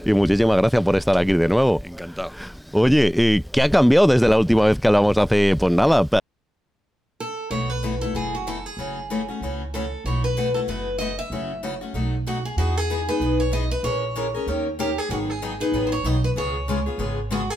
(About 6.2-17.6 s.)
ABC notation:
X:1
M:4/4
L:1/16
Q:"Swing" 1/4=190
K:Bmix
V:1 name="Steel-string acoustic guitar"
z12 A4 | c2 B4 A2 G2 F2 A2 G2- | G6 z6 A4 | c2 B4 A2 B4 d2 e2- |
e4 z8 F2 G2 | F2 G4 B4 c2 d2 B2 | c12 =G2 ^G2 | F2 G4 B3- B/2 =c/2 ^c2 d2 B2 |
c12 F2 G2 |]
V:2 name="Steel-string acoustic guitar"
z16 | [B,,E,A,EF]2 z2 [B,,E,A,EF]2 [A,EF]2 [B,,E,A,EF]2 z2 [B,,E,A,EF]2 z2 | [C,E,A,CF]2 z2 [C,E,A,CF]2 [A,CF]2 [C,E,A,CF]2 z2 [C,E,A,CF]2 z2 | [B,,E,A,EF]2 z2 [B,,E,A,EF]2 [A,EF]2 [B,,E,A,EF]2 z2 [B,,E,A,EF]2 z2 |
[C,E,A,CF]2 z2 [C,E,A,CF]2 [A,CF]2 [B,,F,A,DF]2 z2 [B,,F,A,DF]2 z2 | [E,B,DG]2 z2 [E,B,DG]2 [B,DG]2 [E,B,DG]2 z2 [E,B,DG]2 z2 | [E,G,CG^A]2 z2 [E,G,CGA]2 [CGA]2 [D,^A,C=GA]2 z2 [D,A,CGA]2 z2 | [D,F,B,DG]2 z2 [D,F,B,DG]2 [B,DG]2 [D,F,B,DG]2 z2 [D,F,B,DG]2 z2 |
[C,G,B,^EG]2 z2 [C,G,B,EG]2 [B,EG]2 [C,G,B,EG]2 z2 [C,G,B,EG]2 z2 |]
V:3 name="Upright bass" clef=bass
z16 | B,,,8 F,,,8 | F,,,8 C,,8 | B,,,8 F,,,8 |
F,,,8 B,,,8 | E,,8 B,,,8 | ^A,,,8 D,,8 | G,,,8 A,,,4 B,,,4 |
C,,8 G,,,8 |]